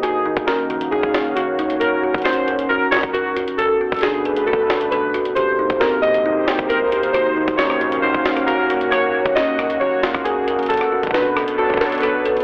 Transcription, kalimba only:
\new Staff \with { instrumentName = "Kalimba" } { \time 4/4 \key ges \lydian \tempo 4 = 135 ges'8 ees'8 des'16 r16 ges'8 ees'8 des'8 ges'8 ees'16 r16 | bes'8 ges'8 des'16 r16 bes'8 ges'8 r8 bes'8 ges'16 r16 | a'8 fis'8 d'16 r16 a'8 fis'8 d'8 a'8 fis'16 r16 | g'8 ees'8 c'16 r16 g'8 ees'8 c'16 r16 bes'8 g'16 r16 |
ges'8 ees'8 des'16 r16 ges'8 ees'8 des'8 ges'8 ges'8 | bes'8 ges'8 des'16 r16 bes'8 ges'8 des'8 bes'8 bes'8 | a'8 fis'8 d'16 r16 a'8 fis'8 d'8 a'8 a'8 | }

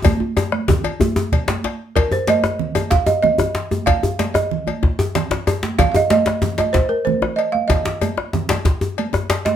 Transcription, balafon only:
\new Staff \with { instrumentName = "Balafon" } { \time 12/8 \key ees \mixolydian \tempo 4. = 125 r1. | bes'8 c''8 ees''2 f''8 ees''8 ees''2 | f''4. ees''2 r2 r8 | f''16. f''32 ees''8 ees''4. ees''8 c''8 bes'8 c''4 ees''8 f''8 |
ees''1 r4. ees''8 | }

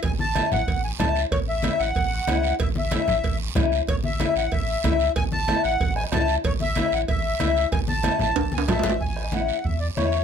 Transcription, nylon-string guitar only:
\new Staff \with { instrumentName = "Nylon-string guitar" } { \time 4/4 \key a \major \tempo 4 = 187 r4 <a cis' e'>8 r4. <a cis' e'>8 r8 | r4 <a cis' e'>8 r4. <a cis' e'>8 r8 | r4 <a cis' e'>8 r4. <a cis' e'>8 r8 | r4 <a cis' e'>8 r4. <a cis' e'>8 r8 |
r4 <a cis' e'>8 r4. <a cis' e'>8 r8 | r4 <a cis' e'>8 r4. <a cis' e'>8 r8 | r4 <a cis' e'>8 r4. <a cis' e'>8 r8 | r4 <a cis' e'>8 r4. <a cis' e'>8 r8 | }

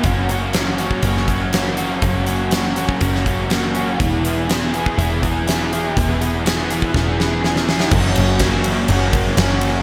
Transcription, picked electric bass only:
\new Staff \with { instrumentName = "Picked electric bass" } { \clef bass \time 4/4 \key fis \mixolydian \tempo 4 = 122 fis,,2 fis,,2 | fis,,2 fis,,2 | e,,2 e,,2 | e,,2 e,,2 |
fis,,8 fis,,4. fis,,4 fis,,4 | }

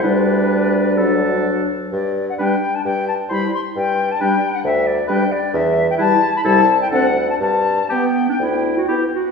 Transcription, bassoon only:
\new Staff \with { instrumentName = "Bassoon" } { \clef bass \time 4/4 \key g \major \tempo 4 = 128 d,2.~ d,8 r8 | g,4 r4 g,4 r4 | g,4 r4 d,4 r4 | e,4 r4 c,4 d,4 |
g,4 r4 d,4 r4 | }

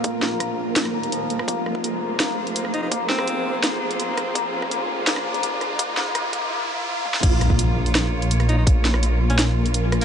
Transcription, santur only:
\new Staff \with { instrumentName = "Santur" } { \time 4/4 \key bes \minor \tempo 4 = 167 f'8 bes'8 r4. bes'8 f8 r8 | bes4 bes'8 r8 bes4 bes'8 r8 | bes4 bes'8 r8 bes4 bes'8 r8 | bes4 bes4 bes4 bes4 |
bes8 bes8 bes8 bes8 r2 | r1 | r1 | }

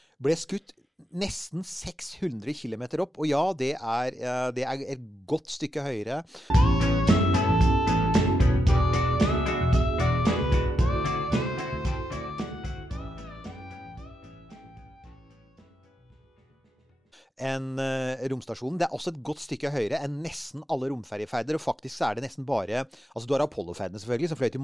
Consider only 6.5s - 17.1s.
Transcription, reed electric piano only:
\new Staff \with { instrumentName = "Reed electric piano" } { \time 4/4 \key a \mixolydian \tempo 4 = 113 <b cis' e' g'>4 <b cis' e' g'>4 <b cis' e' g'>4 <b cis' e' fis'>4 | <b d' fis' gis'>4 <b d' fis'>4 <b d' fis' gis'>4 <b d' fis' gis'>4 | <c' e' fis' a'>4 <c' e' fis' a'>4 <c' e' fis' a'>4 <c' e' fis' a'>4 | <cis' e' g' b'>4 <cis' e' g' b'>4 <cis' e' g' b'>4 <cis' e' g' b'>4 |
<cis' e' g' b'>4 <cis' e' g' b'>4 <d' fis' gis' b'>4 <d' fis' gis' b'>4 | }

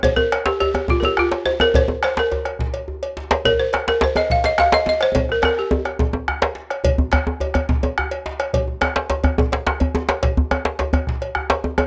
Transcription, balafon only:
\new Staff \with { instrumentName = "Balafon" } { \time 12/8 \key bes \mixolydian \tempo 4. = 141 c''8 bes'4 g'8 g'4 f'16. bes'32 g'8 f'4 c''8 bes'8 | c''4 c''8 bes'2 r2 r8 | bes'8 c''4 bes'8 c''8 ees''8 f''8 ees''8 f''8 ees''8 ees''8 c''8~ | c''8 bes'8 bes'8 g'2. r4. |
r1. | r1. | r1. | }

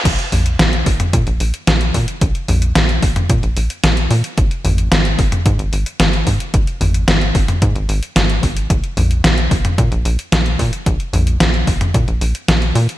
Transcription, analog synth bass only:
\new Staff \with { instrumentName = "Analog synth bass" } { \clef bass \time 4/4 \key bes \dorian \tempo 4 = 111 bes,,16 r16 bes,,8 bes,,8 bes,,16 r16 bes,16 bes,,16 bes,,16 r16 bes,,8 bes,16 r16 | bes,,16 r16 bes,,8 bes,,8 bes,,16 r16 bes,16 bes,,16 bes,,16 r16 bes,,8 bes,16 r16 | aes,,16 r16 aes,,8 aes,,8 aes,,16 r16 aes,16 aes,,16 aes,,16 r16 aes,,8 aes,16 r16 | aes,,16 r16 aes,,8 aes,,8 aes,,16 r16 aes,16 aes,,16 aes,,16 r16 aes,,8 aes,,8 |
bes,,16 r16 bes,,8 bes,,8 bes,,16 r16 bes,16 bes,,16 bes,,16 r16 bes,,8 bes,16 r16 | bes,,16 r16 bes,,8 bes,,8 bes,,16 r16 bes,16 bes,,16 bes,,16 r16 bes,,8 bes,16 r16 | }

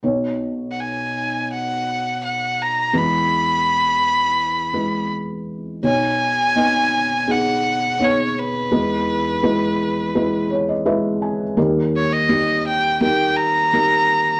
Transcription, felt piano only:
<<
  \new Staff \with { instrumentName = "Felt piano" } { \time 4/4 \key b \major \tempo 4 = 83 << { r1 | r1 | r1 | r2 r8 cis''16 dis''16 e''8 gis''8 |
r1 | } \\ { <b dis' cis''>1 | <gis e' b'>2~ <gis e' b'>8 <gis e' b'>4. | <b dis' cis''>4 <b dis' dis''>4 <b dis' gis'>4 <b dis' cis''>4 | <gis e' b'>4 <gis e' b'>4 <gis e' b'>4 <gis e' b'>4 |
<g dis' ais'>4 <g dis' g'>4 <g dis' ais'>4 <g dis' ais'>4 | } >> }
  \new Staff \with { instrumentName = "Felt piano" } { \clef bass \time 4/4 \key b \major <b,, b,>1 | <e, e>1 | <b,, b,>1 | <e, e>1 |
<dis, dis>1 | }
>>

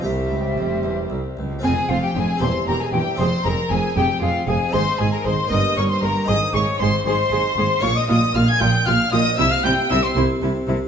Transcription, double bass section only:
\new Staff \with { instrumentName = "Double bass section" } { \clef bass \time 6/8 \key f \minor \tempo 4. = 77 c,8 des,8 f,,8 e,,8 c,8 des,8 | f,,8 f,,8 f,,8 e,,8 e,,8 e,,8 | f,,8 f,,8 f,,8 f,,8 f,,8 f,,8 | aes,,8 aes,,8 aes,,8 g,,8 g,,8 g,,8 |
aes,,8 aes,,8 aes,,8 aes,,8 aes,,8 aes,,8 | bes,,8 bes,,8 bes,,8 bes,,8 bes,,8 bes,,8 | c,8 c,8 c,8 c,8 c,8 c,8 | }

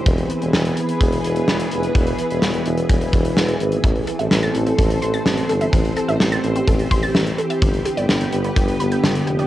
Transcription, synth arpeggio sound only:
\new Staff \with { instrumentName = "Synth arpeggio sound" } { \time 4/4 \key a \minor \tempo 4 = 127 r1 | r1 | e16 r16 a'16 e''16 r16 a'''16 r16 c'16 a'16 r16 c'''16 a'''16 e16 r16 a'16 e''16 | e16 r16 a'16 e''16 r16 a'''16 r16 c'16 a'16 r16 c'''16 a'''16 e16 r16 a'16 e''16 |
d16 r16 g'16 d''16 r16 g'''16 r16 b16 g'16 r16 b''16 g'''16 d16 r16 g'16 d''16 | }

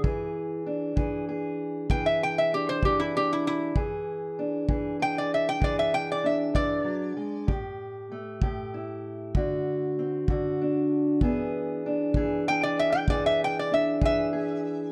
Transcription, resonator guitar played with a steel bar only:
\new Staff \with { instrumentName = "Resonator guitar played with a steel bar" } { \time 12/8 \key e \dorian \tempo 4. = 64 r2. g''16 e''16 g''16 e''16 g'16 c''16 g'16 e'16 g'16 e'16 e'8 | r2 g''16 d''16 e''16 g''16 d''16 e''16 g''16 d''16 e''8 d''4. | r1. | r2 g''16 d''16 e''16 g''16 d''16 e''16 g''16 d''16 e''8 e''4. | }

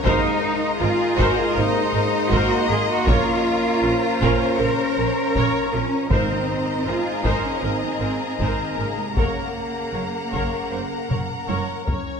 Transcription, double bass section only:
\new Staff \with { instrumentName = "Double bass section" } { \clef bass \time 4/4 \key aes \mixolydian \tempo 4 = 79 aes,,8 r8 aes,,8 aes,,8 aes,,8 aes,,8 aes,,8 aes,,8 | bes,,8 r8 bes,,8 bes,,8 bes,,8 bes,,8 bes,,8 bes,,8 | aes,,8 r8 aes,,8 aes,,8 aes,,8 aes,,8 aes,,8 aes,,8 | ges,,8 r8 ges,,8 ges,,8 ges,,8 ges,,8 ges,,8 ges,,8 | }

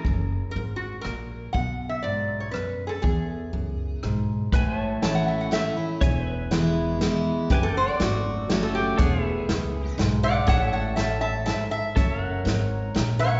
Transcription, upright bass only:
\new Staff \with { instrumentName = "Upright bass" } { \clef bass \time 3/4 \key a \major \tempo 4 = 121 fis,,4 gis,,4 ais,,4 | b,,2. | e,4 cis,4 b,,4 | a,,2. |
e,,2. | fis,,4 gis,,4 fis,,4 | e,,4 cis,4 b,,4 | a,,2. |
fis,,4 gis,,4 ais,,4 | }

